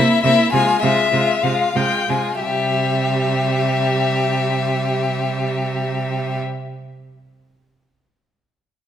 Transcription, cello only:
0.24 C3
0.53 C3
0.83 C3
1.13 C3
1.44 C3
1.76 C3
2.10 C3
2.43 C3

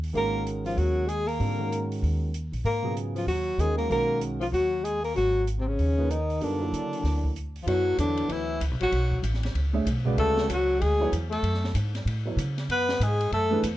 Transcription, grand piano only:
0.13 D#3 G#3 C#4 F#4 A#4
1.39 D3 G3 C4 F4 A4
1.59 D#3 G#3 C#4 F#4 A#4
2.83 C#3 F#3 B3 F4 G#4
3.58 D#3 G#3 C#4 F#4 A#4
3.90 D#3 G#3 C#4 F#4 A#4
5.97 F3 A#3 D#4 G#4 B4
6.41 G3 B3 D#4 F4 A#4
6.60 F#3 A#3 E4 A4 D5
7.67 F#3 B3 E4 A4 C#5
9.73 A3 D4 G#4 C#5 E5
10.05 C#3 G#3 F#4 B4 D5
11.00 F#3 B3 E4 A4 C#5
12.25 F#3 B3 E4 A4 C#5
13.50 E3 A3 D4 G#4 B4

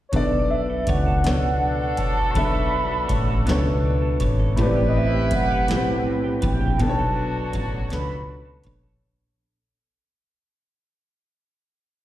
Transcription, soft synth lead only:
0.09 C#5
0.15 D5
0.51 E5
0.89 F#5
1.98 A5
2.31 B5 C#6
4.60 D5
4.89 D#5
4.98 E5
5.35 F#5
6.45 G5
6.81 A5
7.56 A5
7.92 B5

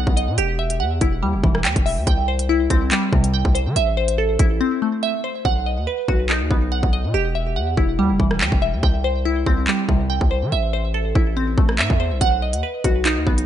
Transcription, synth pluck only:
Already playing: B3 D#4 F#4 B4 D#5 F#5
0.17 D#5
0.38 G4
0.59 E5
0.80 F#5
1.01 E4
1.23 G3
1.44 E3
1.65 G5
1.86 E5
2.07 G5
2.28 C5
2.49 E4
2.70 C4
2.92 G3
3.13 C3
3.34 G5
3.55 C5
3.76 E5
3.97 C5
4.18 A4
4.39 E4
4.61 C4
4.82 A3
5.03 E5
5.24 C5
5.45 F#5
5.66 D#5
5.87 B4
6.09 F#4
6.29 D#4
6.51 B3
6.72 F#5
6.93 D#5
7.14 G4
7.35 E5
7.56 F#5
7.78 E4
7.99 G3
8.20 E3
8.41 G5
8.62 E5
8.83 G5
9.04 C5
9.25 E4
9.46 C4
9.68 G3
9.89 C3
10.10 G5
10.31 C5
10.52 E5
10.73 C5
10.94 A4
11.16 E4
11.37 C4
11.58 A3
11.79 E5
12.00 C5
12.21 F#5
12.42 D#5
12.63 B4
12.85 F#4
13.05 D#4
13.27 B3

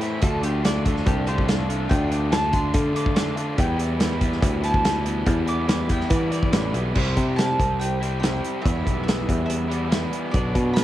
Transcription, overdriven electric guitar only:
0.01 A2 E3 A3 C4 E4
0.21 D3 A3 D4 F4
0.42 D3 A3 D4 F4
0.64 D3 A3 D4 F4
0.85 D3 A3 D4 F4
1.06 D3 A3 D4 F4
1.28 D3 A3 D4 F4
1.48 D3 A3 D4 F4
1.69 D3 A3 D4 F4
1.89 D3 A3 D4 F4
2.11 D3 A3 D4 F4
2.31 D3 A3 D4 F4
2.51 D3 A3 D4 F4
2.73 D3 A3 D4 F4
2.94 D3 A3 D4 F4
3.16 D3 A3 D4 F4
3.35 D3 A3 D4 F4
3.57 E3 G3 B3 E4
3.77 E3 G3 B3 E4
3.99 E3 G3 B3 E4
4.20 E3 G3 B3 E4
4.41 E3 G3 B3 E4
4.62 E3 G3 B3 E4
4.84 E3 G3 B3 E4
5.05 E3 G3 B3 E4
5.27 E3 G3 B3 E4
5.47 E3 G3 B3 E4
5.67 E3 G3 B3 E4
5.89 E3 G3 B3 E4
6.09 E3 G3 B3 E4
6.30 E3 G3 B3 E4
6.51 E3 G3 B3 E4
6.73 E3 G3 B3 E4
6.94 C3 G3 C4 E4
8.00 C3 G3 C4 E4
8.21 C3 G3 C4 E4
8.63 E3 G3 B3 E4
9.68 E3 G3 B3 E4
9.88 E3 G3 B3 E4
10.33 B2 F#3 B3 D4

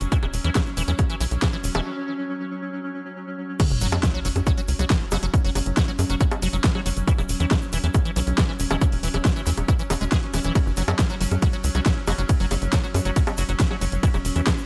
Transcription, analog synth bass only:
0.01 F#1
0.23 E1
0.34 E1
0.44 E2
0.77 E1
0.88 E2
1.21 B1
1.31 B1
1.64 E1
1.75 E1
3.71 F#1
3.81 F#1
3.92 F#2
4.25 F#1
4.36 F#2
4.68 C#2
4.79 C#2
5.12 F#1
5.23 F#1
5.44 F#1
5.55 F#1
5.66 F#1
5.99 F#2
6.10 F#1
6.42 F#1
6.53 F#1
6.86 F#1
6.97 F#1
7.18 E1
7.29 E1
7.40 E2
7.73 E1
7.84 E2
8.16 B1
8.27 B1
8.60 E1
8.71 E1
8.92 E1
9.03 E1
9.14 E1
9.47 E2
9.58 E1
9.90 E1
10.01 E1
10.34 E1
10.44 E1
10.66 F#1
10.77 F#1
10.88 F#2
11.21 F#1
11.31 F#2
11.64 C#2
11.75 C#2
12.07 F#1
12.18 F#1
12.40 F#1
12.51 F#1
12.62 F#1
12.94 F#2
13.05 F#1
13.38 F#1
13.49 F#1
13.81 F#1
13.92 F#1
14.14 E1
14.25 E1
14.36 E2

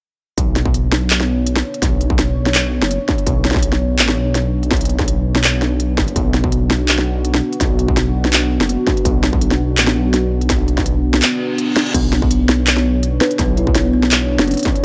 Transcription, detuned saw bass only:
0.38 B1
1.82 B1
2.82 F#1
3.27 B1
3.99 A1
4.17 B1
4.71 B1
5.98 F#1
6.16 B1
7.61 B1
8.60 F#1
9.05 B1
9.77 A1
9.96 B1
10.50 B1
11.94 B1
13.39 B1
14.39 F#1

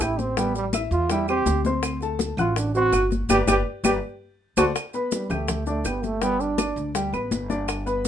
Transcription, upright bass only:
0.00 A1
0.91 E2
1.46 D2
2.37 A1
2.92 G1
3.29 G1
3.47 G1
3.84 G1
4.57 D2
5.30 D2
5.84 G1
6.76 D2
7.12 A1
7.31 G1

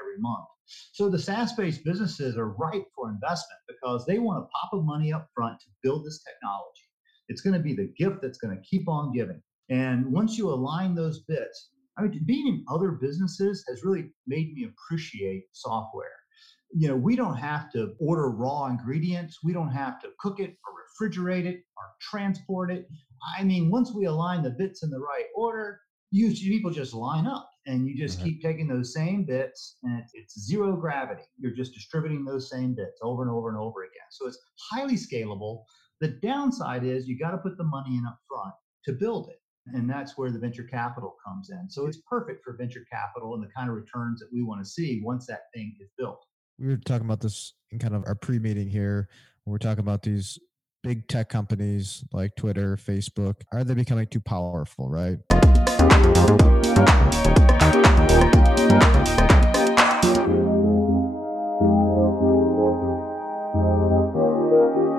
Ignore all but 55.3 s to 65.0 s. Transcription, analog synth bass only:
55.31 F1
55.79 D#2
55.91 F2
56.04 F2
56.15 F2
56.28 G#2
56.39 D#2
56.76 G2
57.01 C#2
57.12 D#1
57.25 D#1
57.49 D#2
57.61 D#2
57.97 D#2
58.09 D#1
58.33 D#2
58.70 G2
58.94 C#2
59.06 D#1
59.18 D#1
59.30 C#2

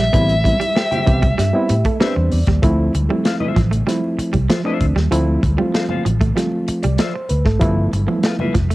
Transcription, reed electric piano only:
0.13 G3 B3 C4 E4
0.44 G3 B3 C4 E4
0.60 C4 E4
0.91 C4 D4
1.06 G3 B3 C4 G4
1.37 C4 D4
1.53 G3 B3 C4 E4
1.69 G4
1.85 C4 E4 A4
2.00 G3 B3 C4 D4 B4
2.16 C5
2.32 D5
2.62 F3 A3 C4 E4
3.09 F3 A3 C4 E4
3.87 F3 A3 C4 E4
4.64 F3 A3 C4 D4
5.11 F3 A3 C4 E4
5.57 F3 A3 C4 F4
6.35 F3 A3 C4 F4
6.83 D5
7.14 C5
7.29 B4
7.45 A4
7.60 F3 A3 B3 E4
8.06 F3 A3 B3 E4

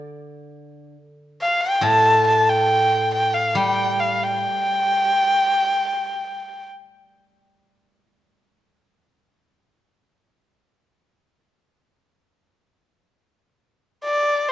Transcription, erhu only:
1.41 F5
1.61 G5
1.83 A5
2.27 A5
2.48 G5
3.14 G5
3.34 F5
3.57 G5
4.00 F5
4.23 G5
14.04 D5

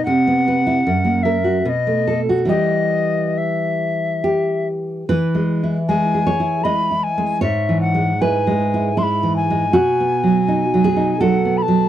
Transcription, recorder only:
0.05 F#5
1.23 E5
1.65 D#5 E5
2.49 D#5
3.37 E5
5.88 G#5
6.63 B5
7.03 G#5
7.43 E5
7.81 F#5
8.21 G#5
8.98 C6
9.02 B5
9.36 G#5
11.21 F#5
11.57 B5
11.62 A5

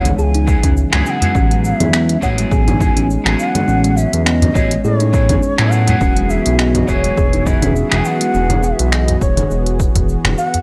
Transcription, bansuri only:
Already playing: F#5
0.18 A5
0.22 G#5
1.06 G#5
1.10 F#5
1.64 E5
2.22 F#5
2.52 G#5
3.39 F#5
3.97 E5
4.26 D#5
4.84 C#5
5.71 F#5
6.30 E5
6.59 D#5
6.67 E5
6.75 D#5
6.89 C#5
7.47 E5
7.99 G#5
8.06 F#5
8.63 E5
8.92 D#5
9.21 C#5
10.38 F#5

